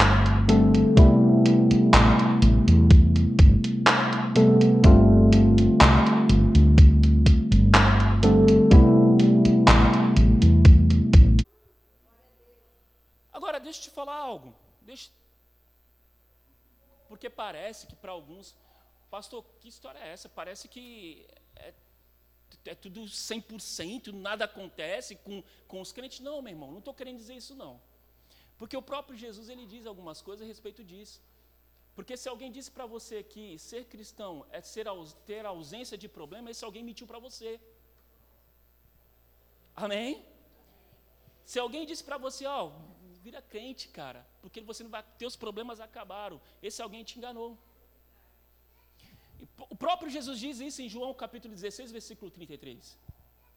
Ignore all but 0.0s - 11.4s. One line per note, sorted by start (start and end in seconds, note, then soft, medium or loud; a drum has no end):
0.00 0.83 G1 medium
0.00 0.42 D3 medium
0.00 0.43 G3 medium
0.00 0.43 A3 medium
0.00 0.44 C4 medium
0.00 0.44 F4 medium
0.00 clap loud
0.00 closed hi-hat medium
0.26 closed hi-hat soft
0.48 0.91 D3 medium
0.48 0.92 G3 medium
0.48 0.92 A3 medium
0.48 0.92 C4 medium
0.48 0.92 A4 medium
0.48 closed hi-hat medium
0.74 closed hi-hat medium
0.96 4.30 C3 medium
0.96 4.30 G3 medium
0.96 4.30 A3 medium
0.96 4.31 B3 medium
0.96 4.31 E4 medium
0.96 kick loud
0.96 closed hi-hat medium
1.46 closed hi-hat medium
1.71 muted fretless electric bass stroke soft
1.71 closed hi-hat medium
1.94 2.09 A1 loud
1.94 clap loud
1.94 closed hi-hat medium
2.19 closed hi-hat soft
2.42 2.58 A1 loud
2.42 closed hi-hat medium
2.67 3.24 E2 medium
2.67 closed hi-hat medium
2.90 kick loud
2.90 closed hi-hat medium
3.16 closed hi-hat soft
3.39 3.55 G1 medium
3.39 kick loud
3.39 closed hi-hat medium
3.64 closed hi-hat medium
3.87 clap loud
3.87 closed hi-hat medium
4.13 closed hi-hat soft
4.35 4.79 C3 medium
4.35 4.79 G3 medium
4.35 4.79 A3 medium
4.35 4.79 B3 medium
4.35 4.79 A4 medium
4.35 closed hi-hat medium
4.61 closed hi-hat medium
4.83 5.67 G1 loud
4.83 8.17 D3 medium
4.83 8.17 G3 medium
4.83 8.18 A3 medium
4.83 8.18 C4 medium
4.83 8.18 F4 medium
4.83 kick loud
4.83 closed hi-hat medium
5.32 closed hi-hat medium
5.58 closed hi-hat medium
5.81 5.96 C2 loud
5.81 clap loud
5.81 closed hi-hat medium
6.07 closed hi-hat soft
6.29 6.45 G1 loud
6.29 closed hi-hat medium
6.55 7.36 D2 medium
6.55 closed hi-hat medium
6.78 kick loud
6.78 closed hi-hat medium
7.03 closed hi-hat soft
7.26 kick medium
7.26 closed hi-hat medium
7.51 8.57 G1 medium
7.51 closed hi-hat medium
7.75 clap loud
7.75 closed hi-hat medium
8.00 closed hi-hat soft
8.23 8.66 D3 medium
8.23 8.66 G3 medium
8.23 8.66 A3 medium
8.23 8.66 C4 medium
8.23 8.66 A4 medium
8.23 closed hi-hat medium
8.48 closed hi-hat medium
8.70 11.44 C3 medium
8.70 11.44 G3 medium
8.70 11.44 A3 medium
8.70 11.44 B3 medium
8.70 11.44 E4 medium
8.70 kick loud
8.70 closed hi-hat medium
9.19 closed hi-hat medium
9.45 muted fretless electric bass stroke soft
9.45 closed hi-hat medium
9.68 9.83 A1 loud
9.68 clap loud
9.68 closed hi-hat medium
9.93 closed hi-hat soft
10.16 10.32 A1 loud
10.16 closed hi-hat medium
10.42 10.99 E2 medium
10.42 closed hi-hat medium
10.65 kick loud
10.65 closed hi-hat medium
10.90 closed hi-hat soft
11.13 11.44 A1 medium
11.13 kick loud
11.13 closed hi-hat medium
11.39 closed hi-hat medium